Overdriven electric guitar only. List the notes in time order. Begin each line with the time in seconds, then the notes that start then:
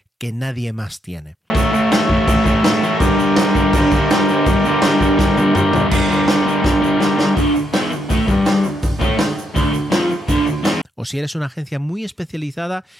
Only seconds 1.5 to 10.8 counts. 1.53 A2 E3 A3
1.71 A2 E3 A3
1.91 A2 E3 A3
2.07 A2 E3 A3
2.26 A2 E3 A3
2.44 A2 E3 A3
2.62 A2 E3 A3
2.81 A2 E3 A3
3.00 G2 D3 G3
3.17 G2 D3 G3
3.36 G2 D3 G3
3.55 G2 D3 G3
3.74 G2 D3 G3
3.92 G2 D3 G3
4.11 G2 D3 G3
4.29 G2 D3 G3
4.48 G2 D3 G3
4.65 G2 D3 G3
4.83 G2 D3 G3
5.00 G2 D3 G3
5.17 G2 D3 G3
5.36 G2 D3 G3
5.53 G2 D3 G3
5.71 G2 D3 G3
5.89 G2 D3 G3
6.09 G2 D3 G3
6.27 G2 D3 G3
6.46 G2 D3 G3
6.62 G2 D3 G3
6.80 G2 D3 G3
6.98 G2 D3 G3
7.16 G2 D3 G3
7.35 D2 D3
7.53 D2
7.73 E2 E3
7.92 D2
8.09 A2 A3
8.27 G2 G3
8.63 D2
8.99 A2 A3
9.18 D2
9.54 D2 D3
9.72 D2
9.90 F2 F3
10.11 muted overdriven electric guitar stroke
10.28 D2 D3
10.46 D2
10.63 E2 E3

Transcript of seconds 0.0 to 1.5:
que nadie más tiene.